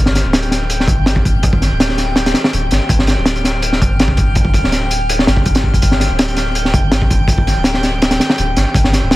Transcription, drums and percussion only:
0.06 snare medium
0.15 snare soft
0.15 closed hi-hat medium
0.33 snare loud
0.33 closed hi-hat medium
0.42 closed hi-hat soft
0.51 snare soft
0.51 closed hi-hat medium
0.70 closed hi-hat medium
0.80 snare soft
0.88 kick medium
0.88 closed hi-hat medium
1.06 snare loud
1.06 closed hi-hat medium
1.16 kick medium
1.25 kick medium
1.25 closed hi-hat medium
1.43 kick loud
1.43 closed hi-hat medium
1.53 kick loud
1.62 snare soft
1.62 closed hi-hat medium
1.80 snare loud
1.80 closed hi-hat medium
1.89 snare soft
1.98 snare soft
1.98 closed hi-hat medium
2.16 snare loud
2.16 closed hi-hat medium
2.26 snare medium
2.26 closed hi-hat medium
2.34 snare loud
2.34 closed hi-hat medium
2.44 snare loud
2.53 closed hi-hat medium
2.71 snare medium
2.71 closed hi-hat medium
2.89 kick loud
2.89 closed hi-hat medium
2.99 snare medium
3.07 snare soft
3.07 closed hi-hat medium
3.25 snare loud
3.25 closed hi-hat medium
3.36 closed hi-hat soft
3.44 snare soft
3.44 closed hi-hat medium
3.62 closed hi-hat medium
3.72 snare soft
3.82 kick medium
3.82 closed hi-hat medium
3.99 snare loud
3.99 closed hi-hat medium
4.08 kick medium
4.17 kick medium
4.17 closed hi-hat medium
4.35 kick loud
4.35 closed hi-hat medium
4.45 kick medium
4.54 kick medium
4.54 closed hi-hat medium
4.64 snare soft
4.72 snare soft
4.72 closed hi-hat medium
4.91 closed hi-hat medium
5.09 closed hi-hat medium
5.19 snare medium
5.27 snare medium
5.27 closed hi-hat medium
5.37 kick medium
5.45 kick medium
5.45 closed hi-hat medium
5.55 snare loud
5.55 closed hi-hat medium
5.64 kick medium
5.74 kick medium
5.74 closed hi-hat medium
5.82 kick loud
5.82 closed hi-hat loud
5.91 snare medium
6.00 snare soft
6.00 closed hi-hat medium
6.19 snare loud
6.19 closed hi-hat medium
6.28 closed hi-hat soft
6.37 snare soft
6.37 closed hi-hat medium
6.55 closed hi-hat medium
6.65 snare soft
6.74 kick loud
6.74 closed hi-hat medium
6.91 snare loud
6.91 closed hi-hat loud
7.02 kick medium
7.10 kick medium
7.10 closed hi-hat medium
7.28 kick loud
7.28 closed hi-hat medium
7.38 kick medium
7.47 snare soft
7.47 closed hi-hat medium
7.64 snare loud
7.64 closed hi-hat medium
7.74 snare medium
7.83 snare medium
7.83 closed hi-hat medium
8.02 snare loud
8.02 closed hi-hat medium
8.11 snare loud
8.11 closed hi-hat medium
8.20 snare loud
8.20 closed hi-hat medium
8.30 snare loud
8.38 closed hi-hat medium
8.56 snare medium
8.56 closed hi-hat medium
8.74 kick loud
8.74 closed hi-hat medium
8.84 snare medium
8.93 snare soft
8.93 closed hi-hat medium
9.11 snare loud
9.11 closed hi-hat medium

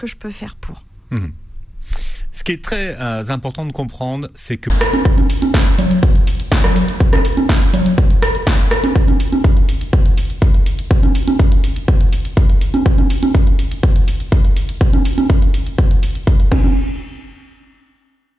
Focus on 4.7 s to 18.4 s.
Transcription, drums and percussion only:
4.81 cross-stick medium
4.81 open hi-hat medium
4.93 closed hi-hat soft
4.93 high conga medium
5.05 kick loud
5.05 closed hi-hat medium
5.18 closed hi-hat soft
5.18 high conga medium
5.30 open hi-hat loud
5.42 closed hi-hat soft
5.42 high conga medium
5.54 kick loud
5.54 snare loud
5.54 closed hi-hat medium
5.67 closed hi-hat soft
5.79 open hi-hat loud
5.79 low conga medium
5.91 closed hi-hat soft
6.03 kick loud
6.03 closed hi-hat medium
6.15 closed hi-hat soft
6.27 open hi-hat loud
6.40 closed hi-hat soft
6.52 kick loud
6.52 snare loud
6.52 closed hi-hat medium
6.64 cross-stick medium
6.64 closed hi-hat soft
6.64 low conga medium
6.76 open hi-hat medium
6.88 closed hi-hat soft
7.00 kick loud
7.00 closed hi-hat medium
7.13 cross-stick medium
7.13 closed hi-hat soft
7.13 high conga medium
7.25 open hi-hat loud
7.37 closed hi-hat soft
7.37 high conga medium
7.49 kick loud
7.49 snare loud
7.49 closed hi-hat medium
7.62 closed hi-hat soft
7.74 open hi-hat loud
7.74 low conga medium
7.86 closed hi-hat soft
7.98 kick loud
7.98 closed hi-hat medium
8.10 closed hi-hat soft
8.22 cross-stick medium
8.22 open hi-hat loud
8.35 closed hi-hat soft
8.47 kick loud
8.47 snare loud
8.47 closed hi-hat medium
8.59 closed hi-hat soft
8.71 cross-stick medium
8.71 open hi-hat medium
8.84 closed hi-hat soft
8.84 high conga medium
8.96 kick loud
8.96 closed hi-hat medium
9.08 closed hi-hat soft
9.08 high conga medium
9.20 open hi-hat loud
9.32 closed hi-hat soft
9.32 high conga medium
9.44 kick loud
9.44 closed hi-hat medium
9.57 closed hi-hat soft
9.69 open hi-hat medium
9.81 closed hi-hat soft
9.93 kick loud
9.93 closed hi-hat medium
10.06 closed hi-hat soft
10.18 open hi-hat loud
10.30 closed hi-hat soft
10.42 kick loud
10.42 closed hi-hat medium
10.54 closed hi-hat soft
10.66 open hi-hat medium
10.79 closed hi-hat soft
10.91 kick loud
10.91 closed hi-hat medium
11.03 closed hi-hat soft
11.03 high conga medium
11.15 open hi-hat loud
11.28 closed hi-hat soft
11.28 high conga medium
11.39 kick loud
11.39 closed hi-hat medium
11.52 closed hi-hat soft
11.64 open hi-hat medium
11.76 closed hi-hat soft
11.88 kick loud
11.88 closed hi-hat medium
12.01 closed hi-hat soft
12.13 open hi-hat loud
12.25 closed hi-hat soft
12.37 kick loud
12.37 closed hi-hat medium
12.49 closed hi-hat soft
12.61 open hi-hat medium
12.74 closed hi-hat soft
12.74 high conga medium
12.86 kick loud
12.86 closed hi-hat medium
12.98 closed hi-hat soft
12.98 high conga medium
13.10 open hi-hat loud
13.23 closed hi-hat soft
13.23 high conga medium
13.35 kick loud
13.35 closed hi-hat medium
13.47 closed hi-hat soft
13.59 open hi-hat medium
13.71 closed hi-hat soft
13.83 kick loud
13.83 closed hi-hat medium
13.96 closed hi-hat soft
14.08 open hi-hat loud
14.20 closed hi-hat soft
14.32 kick loud
14.32 closed hi-hat medium
14.45 closed hi-hat soft
14.57 open hi-hat medium
14.69 closed hi-hat soft
14.81 kick loud
14.81 closed hi-hat medium
14.93 closed hi-hat soft
14.93 high conga medium
15.05 open hi-hat loud
15.18 closed hi-hat soft
15.18 high conga medium
15.30 kick loud
15.30 closed hi-hat medium
15.42 closed hi-hat soft
15.54 open hi-hat medium
15.67 closed hi-hat soft
15.78 kick loud
15.78 closed hi-hat medium
15.91 closed hi-hat soft
16.03 open hi-hat medium
16.15 closed hi-hat soft
16.27 kick loud
16.27 closed hi-hat medium
16.40 closed hi-hat soft
16.52 kick loud
16.52 crash medium
16.52 high conga medium
16.64 high conga medium

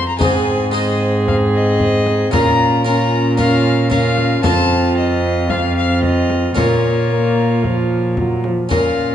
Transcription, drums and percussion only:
0.21 frame drum medium
1.28 frame drum medium
1.80 frame drum soft
2.06 frame drum soft
2.33 frame drum medium
3.38 frame drum soft
3.91 frame drum medium
4.17 frame drum soft
4.44 frame drum medium
5.49 frame drum soft
6.03 frame drum soft
6.30 frame drum soft
6.57 frame drum medium
7.64 frame drum soft
8.17 frame drum medium
8.44 frame drum soft
8.71 frame drum medium

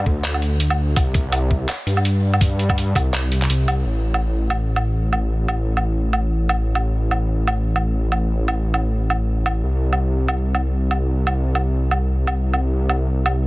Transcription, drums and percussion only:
0.06 kick medium
0.24 clap loud
0.24 closed hi-hat medium
0.34 low woodblock medium
0.42 closed hi-hat soft
0.60 closed hi-hat medium
0.70 low woodblock medium
0.96 kick loud
0.96 closed hi-hat medium
0.96 low woodblock medium
1.14 kick loud
1.14 closed hi-hat soft
1.32 closed hi-hat medium
1.32 low woodblock medium
1.51 kick medium
1.69 clap loud
1.69 closed hi-hat medium
1.69 low woodblock medium
1.87 closed hi-hat soft
1.97 low woodblock medium
2.05 closed hi-hat medium
2.34 low woodblock medium
2.41 kick loud
2.41 closed hi-hat medium
2.59 closed hi-hat soft
2.69 kick loud
2.69 low woodblock medium
2.78 closed hi-hat medium
2.95 kick medium
2.95 closed hi-hat soft
2.95 low woodblock medium
3.14 clap loud
3.14 closed hi-hat medium
3.32 closed hi-hat soft
3.42 clap soft
3.50 closed hi-hat medium
3.68 closed hi-hat soft
3.68 low woodblock medium
4.14 low woodblock medium
4.50 low woodblock medium
4.76 low woodblock medium
5.13 low woodblock medium
5.48 low woodblock medium
5.77 low woodblock soft
6.13 low woodblock soft
6.49 low woodblock medium
6.75 low woodblock soft
7.11 low woodblock medium
7.47 low woodblock medium
7.76 low woodblock soft
8.12 low woodblock soft
8.48 low woodblock medium
8.74 low woodblock soft
9.10 low woodblock soft
9.46 low woodblock medium
9.93 low woodblock soft
10.28 low woodblock medium
10.55 low woodblock medium
10.91 low woodblock soft
11.27 low woodblock medium
11.55 low woodblock soft
11.91 low woodblock soft
12.27 low woodblock medium
12.54 low woodblock medium
12.89 low woodblock medium
13.26 low woodblock medium

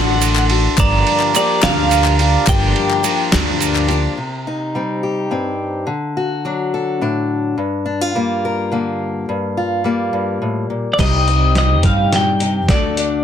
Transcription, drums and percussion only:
0.22 clap soft
0.22 ride medium
0.22 shaker loud
0.36 clap medium
0.36 shaker soft
0.50 ride medium
0.78 kick loud
0.78 clap medium
0.78 ride medium
0.78 shaker loud
1.07 ride medium
1.20 clap medium
1.35 clap soft
1.35 ride medium
1.35 shaker loud
1.62 snare loud
1.62 clap loud
1.62 ride medium
1.90 clap soft
1.90 ride medium
1.90 shaker medium
2.04 clap medium
2.04 shaker soft
2.19 ride medium
2.19 shaker soft
2.47 kick loud
2.47 clap medium
2.47 ride loud
2.47 shaker medium
2.61 clap soft
2.76 ride medium
2.90 clap medium
3.04 ride medium
3.04 shaker medium
3.32 snare loud
3.32 clap medium
3.32 ride medium
3.60 ride medium
3.60 shaker medium
3.75 clap medium
3.89 ride medium
3.89 shaker soft
10.99 kick loud
10.99 snare soft
10.99 closed hi-hat medium
10.99 crash medium
11.28 closed hi-hat soft
11.55 snare soft
11.55 closed hi-hat medium
11.83 kick medium
11.83 closed hi-hat medium
12.13 snare soft
12.13 closed hi-hat medium
12.40 closed hi-hat medium
12.69 kick loud
12.69 snare medium
12.69 closed hi-hat medium
12.97 closed hi-hat medium

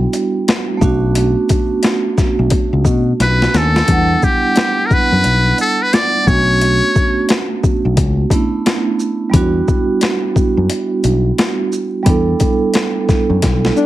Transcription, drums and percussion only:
0.13 closed hi-hat medium
0.13 shaker soft
0.48 snare loud
0.48 closed hi-hat medium
0.81 kick loud
0.81 shaker medium
1.15 closed hi-hat loud
1.49 kick loud
1.49 closed hi-hat medium
1.49 shaker soft
1.83 snare loud
1.83 closed hi-hat medium
2.18 kick medium
2.18 snare soft
2.18 shaker soft
2.50 kick loud
2.50 closed hi-hat medium
2.85 kick medium
2.85 shaker medium
3.20 snare medium
3.20 closed hi-hat medium
3.42 snare medium
3.54 snare medium
3.54 shaker medium
3.76 snare medium
3.88 kick loud
3.88 closed hi-hat medium
4.22 kick medium
4.22 shaker soft
4.56 snare loud
4.56 closed hi-hat medium
4.91 kick medium
4.91 shaker soft
5.24 closed hi-hat medium
5.58 closed hi-hat medium
5.58 shaker medium
5.93 snare loud
5.93 closed hi-hat medium
6.27 kick loud
6.27 shaker medium
6.61 closed hi-hat medium
6.95 kick medium
6.95 shaker medium
7.29 snare loud
7.29 closed hi-hat medium
7.64 kick medium
7.64 shaker soft
7.97 kick loud
7.97 closed hi-hat medium
8.30 kick loud
8.30 closed hi-hat medium
8.30 shaker medium
8.66 snare loud
8.66 closed hi-hat medium
9.00 shaker soft
9.34 kick loud
9.34 closed hi-hat loud
9.68 kick loud
9.68 shaker soft
10.01 snare loud
10.01 closed hi-hat medium
10.36 kick medium
10.36 shaker soft
10.70 closed hi-hat medium
11.04 closed hi-hat medium
11.04 shaker soft
11.38 snare loud
11.38 closed hi-hat medium
11.72 shaker medium
12.06 kick loud
12.06 closed hi-hat medium
12.40 kick medium
12.40 closed hi-hat soft
12.40 shaker soft
12.74 snare loud
12.74 closed hi-hat medium
13.09 kick medium
13.09 snare soft
13.09 shaker soft
13.42 kick medium
13.42 snare medium
13.42 closed hi-hat medium
13.65 snare medium
13.77 shaker medium

